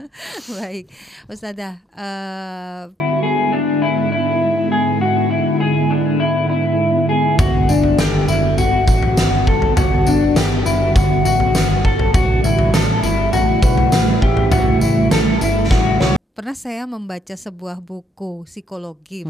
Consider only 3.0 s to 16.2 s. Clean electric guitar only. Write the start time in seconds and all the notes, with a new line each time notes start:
Already playing: E4
3.23 G#4
3.52 D4
3.82 E4
4.12 E4
4.72 G#4
5.01 F#4
5.31 E4
5.60 G#4
5.90 D4
6.20 E4
6.50 E4
7.09 G#4
7.39 F#4
7.69 D4
7.98 G4
8.28 E4
8.58 F#4
8.88 F#4
9.47 A4
9.77 F#4
10.07 D4
10.36 G4
10.66 E4
10.95 F#4
11.25 F#4
11.85 A4
12.14 F#4
12.44 E4
12.74 A4
13.03 E4
13.33 F#4
13.63 F#4
14.22 G4
14.52 F#4
14.81 E4
15.11 A4
15.41 E4
15.71 F#4
16.01 F#4